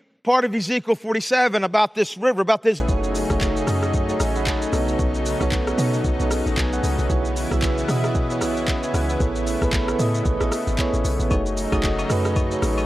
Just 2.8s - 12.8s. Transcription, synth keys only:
2.80 2.88 A3 medium
2.80 2.91 C#4 medium
2.80 2.91 E4 medium
2.80 2.90 G#4 medium
2.80 2.91 B4 loud
2.80 2.91 C#5 loud
2.88 3.21 A3 medium
2.88 3.21 D#4 medium
2.88 3.22 F#4 medium
2.88 3.22 G#4 medium
2.88 3.22 C#5 medium
3.30 3.61 A3 medium
3.30 3.61 D#4 medium
3.30 3.61 F#4 medium
3.30 3.62 G#4 medium
3.30 3.62 C#5 loud
3.67 4.00 A3 medium
3.67 4.00 D#4 medium
3.67 4.01 F#4 medium
3.67 4.01 G#4 medium
3.67 4.01 D#5 loud
4.09 4.40 A3 medium
4.09 4.40 D#4 medium
4.09 4.40 F#4 medium
4.09 4.41 G#4 medium
4.09 4.41 C#5 loud
4.21 4.36 D#5 medium
4.21 4.35 G#5 medium
4.36 4.47 F#5 medium
4.36 4.46 B5 medium
4.47 4.62 D#5 medium
4.47 4.62 A5 medium
4.63 4.88 D#5 medium
4.63 4.87 G#5 medium
4.72 5.25 B3 medium
4.72 4.80 D4 medium
4.72 5.26 F#4 medium
4.72 5.26 A4 medium
4.72 5.27 C#5 loud
4.79 5.29 D#4 medium
5.40 5.71 B3 medium
5.40 5.72 D#4 medium
5.40 5.72 F#4 medium
5.40 5.72 A4 medium
5.40 5.72 C#5 loud
5.78 6.10 B3 medium
5.78 6.11 D#4 medium
5.78 6.11 F#4 medium
5.78 6.11 A4 medium
5.78 6.12 C#5 loud
6.19 6.50 B3 medium
6.19 6.51 D#4 medium
6.19 6.51 F#4 medium
6.19 6.32 A4 medium
6.19 6.30 C#5 medium
6.31 6.46 G#4 medium
6.31 6.46 C#5 medium
6.47 6.57 A4 medium
6.47 6.57 D#5 medium
6.58 6.72 D#5 medium
6.58 6.72 G#5 medium
6.73 6.84 C#5 medium
6.73 6.83 F#5 medium
6.84 6.99 A4 medium
6.84 6.98 D#5 medium
6.99 7.10 G#4 medium
6.99 7.11 C#5 medium
7.09 7.42 B3 medium
7.09 7.42 E4 medium
7.09 7.43 F#4 medium
7.09 7.43 G#4 medium
7.09 7.43 C#5 medium
7.51 7.82 B3 medium
7.51 7.82 E4 medium
7.51 7.83 F#4 medium
7.51 7.83 G#4 medium
7.51 7.83 E5 loud
7.88 8.21 B3 medium
7.88 8.21 E4 medium
7.88 8.22 F#4 medium
7.88 8.22 G#4 medium
7.88 8.22 D#5 loud
8.30 8.61 B3 medium
8.30 8.61 E4 medium
8.30 8.61 F#4 medium
8.30 8.62 G#4 medium
8.30 8.62 C#5 medium
8.69 8.83 B4 medium
8.69 8.83 E5 medium
8.84 8.94 D#5 medium
8.84 8.94 G#5 medium
8.94 9.09 C#5 medium
8.94 9.09 F#5 medium
9.10 9.35 B4 medium
9.10 9.35 E5 medium
9.19 9.52 B3 medium
9.19 9.53 E4 medium
9.19 9.53 G#4 medium
9.19 9.53 A4 medium
9.19 9.54 C#5 medium
9.61 9.92 B3 medium
9.61 9.93 E4 medium
9.61 9.93 G#4 medium
9.61 9.93 A4 medium
9.61 9.94 B4 loud
9.99 10.31 B3 medium
9.99 10.32 E4 medium
9.99 10.32 G#4 medium
9.99 10.32 A4 medium
9.99 10.33 D#5 loud
10.40 10.71 B3 medium
10.40 10.72 E4 medium
10.40 10.72 G#4 medium
10.40 10.72 A4 medium
10.40 10.73 D#5 loud
10.78 11.22 B3 medium
10.78 11.22 E4 medium
10.78 11.22 G#4 medium
10.78 11.23 A4 medium
10.78 11.23 C#5 loud
11.30 11.63 A3 medium
11.30 11.63 D#4 medium
11.30 11.64 F#4 medium
11.30 11.64 G#4 medium
11.30 11.64 C#5 medium
11.72 12.03 A3 medium
11.72 12.03 D#4 medium
11.72 12.04 F#4 medium
11.72 12.04 G#4 medium
11.72 12.04 D#5 loud
12.09 12.42 A3 medium
12.09 12.42 D#4 medium
12.09 12.43 F#4 medium
12.09 12.43 G#4 medium
12.09 12.43 B4 loud
12.51 12.82 A3 medium
12.51 12.82 D#4 medium
12.51 12.83 F#4 medium
12.51 12.83 G#4 medium
12.51 12.83 C#5 medium

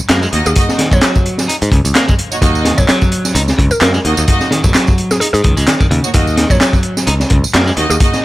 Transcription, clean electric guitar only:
0.09 0.21 A#3 loud
0.22 0.28 G#3 medium
0.78 0.90 D#3 medium
0.91 1.00 F#3 medium
1.01 1.47 F#3 medium
1.48 1.55 D#4 medium
1.71 1.78 C#3 medium
1.95 2.07 A#3 loud
2.08 2.13 G#3 medium
2.65 2.76 D#3 medium
2.77 2.87 F#3 medium
2.88 3.34 F#3 medium
3.35 3.41 D#4 medium
3.58 3.65 C#3 medium
3.81 3.93 A#3 loud
3.94 4.00 G#3 medium
4.51 4.62 D#3 medium
4.64 4.73 F#3 medium
4.74 5.20 F#3 medium
5.20 5.27 D#4 medium
5.44 5.55 D#3 medium
5.57 5.66 G#3 medium
5.67 5.74 D#3 medium
5.80 5.86 D#3 medium
5.91 6.02 C#3 medium
6.37 6.48 D#3 medium
6.50 6.59 F#3 medium
6.60 7.06 F#3 medium
7.07 7.13 D#4 medium
7.30 7.37 C#3 medium
7.53 7.66 A#3 loud
7.66 7.72 G#3 medium

